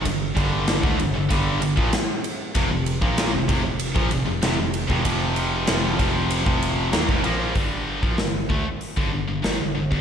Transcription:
<<
  \new Staff \with { instrumentName = "Distorted electric guitar" } { \clef bass \time 4/4 \key g \minor \tempo 4 = 96 <g, d>8 <g, d g>8. <d a>16 <g, d>16 <g, d>16 <g, d g>8 <g, d>16 <bes, f>16 r4 | <f, c>16 <f, c>8 <bes, f bes>8 <f, c>16 <f, c>16 <f, c>8 <bes, f>16 <f, c>16 <f, c>16 <f, c>16 <f, c>8 <f, c>16 | <f, c f>4 <f, c f>8 <f, c f>8. <f, c f>8. <ees bes>16 <f, c>16 <bes, f bes>8 | <g, d g>8. <bes, f>16 <g, d>8 <d a>16 r8 <g, d>16 <g, d>16 <g, d>16 <aes, ees>16 <g, d>16 <g, d>16 <g, d>16 | }
  \new Staff \with { instrumentName = "Distorted electric guitar" } { \clef bass \time 4/4 \key g \minor <g, d>8 <g, d g>8. <d a>16 <g, d>16 <g, d>16 <g, d g>8 <g, d>16 <bes, f>16 r4 | <f, c>16 <f, c>8 <bes, f bes>8 <f, c>16 <f, c>16 <f, c>8 <bes, f>16 <f, c>16 <f, c>16 <f, c>16 <f, c>8 <f, c>16 | <f, c f>4 <f, c f>8 <f, c f>8. <f, c f>8. <ees bes>16 <f, c>16 <bes, f bes>8 | r1 | }
  \new Staff \with { instrumentName = "Tine electric piano" } { \clef bass \time 4/4 \key g \minor g,,8 g,,8. d,16 g,,16 g,,16 g,,8 g,,16 bes,,16 r4 | f,,16 f,,8 bes,,8 f,,16 f,,16 f,,8 bes,,16 f,,16 f,,16 f,,16 f,,8 f,,16 | f,,4 f,,8 f,,8. f,,8. ees,16 f,,16 bes,,8 | g,,8. bes,,16 g,,8 d,16 g,,8 g,,16 g,,16 g,,16 aes,,16 g,,16 g,,16 g,,16 | }
  \new DrumStaff \with { instrumentName = "Drums" } \drummode { \time 4/4 <bd cymr>8 <bd cymr>8 <cymr sn>16 bd16 cymr8 <bd cymr>8 cymr16 bd16 <cymr sn>8 cymr8 | <bd cymr>8 cymr16 bd16 <cymr sn>8 <bd cymr>8 cymr16 bd16 cymr8 <cymr sn>8 cymr16 bd16 | <bd cymr>8 cymr8 <cymr sn>8 <bd cymr>8 cymr16 bd16 cymr8 <cymr sn>16 bd16 cymr8 | <hho bd>8. bd16 <hho sn>8 bd8 hho16 bd8. <hho sn>8. bd16 | }
>>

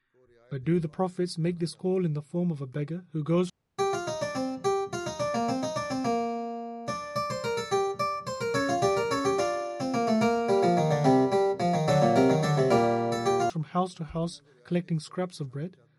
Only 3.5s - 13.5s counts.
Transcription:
<<
  \new Staff \with { instrumentName = "Harpsichord" } { \time 6/8 \key g \minor \tempo 4. = 72 r8 g'16 f'16 ees'16 d'16 c'8 g'8 f'16 ees'16 | d'16 bes16 c'16 ees'16 d'16 c'16 bes4. | r8 d''16 c''16 bes'16 a'16 g'8 d''8 c''16 bes'16 | a'16 f'16 g'16 bes'16 a'16 g'16 f'4. |
bes'2. | a'8 bes'8 a'8 bes'8. a'16 g'16 f'16 | }
  \new Staff \with { instrumentName = "Harpsichord" } { \clef bass \time 6/8 \key g \minor << { r2. | r2. | d'2. | cis'8 d'8 cis'8 d'8. c'16 bes16 a16 |
bes4. g4. | fis4. g4. | } \\ { r2. | r2. | r2. | r2. |
r8 g16 f16 ees16 d16 c8 g8 f16 ees16 | d16 bes,16 c16 ees16 d16 c16 bes,4. | } >> }
>>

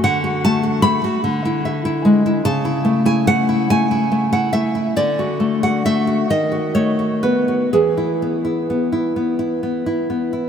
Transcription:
\new Staff \with { instrumentName = "Nylon-string guitar" } { \time 6/8 \key a \major \tempo 4. = 46 << { fis''8 a''8 b''2 | a''8. gis''16 fis''8 gis''8. fis''16 e''8 | d''8. fis''16 e''8 dis''8 cis''8 b'8 | gis'4. r4. | } \\ { d16 fis'16 a16 fis'16 a16 fis'16 d16 e'16 e''16 e'16 gis16 e'16 | cis16 e'16 a16 e'16 a16 e'16 a16 e'16 a16 e'16 a16 e'16 | d16 fis'16 a16 fis'16 a16 fis'16 dis16 fis'16 a16 fis'16 b16 fis'16 | e16 e'16 b16 e'16 b16 e'16 b16 e'16 b16 e'16 b16 e'16 | } >> }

